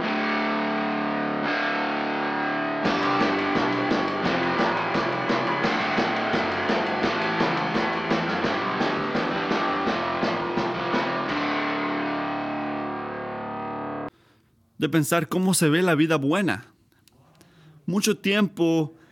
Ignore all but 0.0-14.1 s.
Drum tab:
CC |--------|--------|x-------|--------|
RD |--------|--------|-xxxxxxx|xxxxxxxx|
HH |--------|--------|--------|--------|
SD |--------|--------|o-o-o-o-|o-o-o-o-|
BD |--------|--------|o---o---|o---o---|

CC |x-------|--------|--------|--------|
RD |-xxxxxxx|xxxxxxx-|--------|--------|
HH |--------|--------|o-o-o-o-|o-o-o-o-|
SD |o-o-o-o-|o-o-o-oo|o-o-o-o-|o-o-o-o-|
BD |o---o---|o---o---|o--ooo--|o--ooo--|

CC |x-------|--------|
RD |--------|--------|
HH |--------|--------|
SD |--------|--------|
BD |o-------|--------|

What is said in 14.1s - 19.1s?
de pensar cómo se ve la vida buena. Mucho tiempo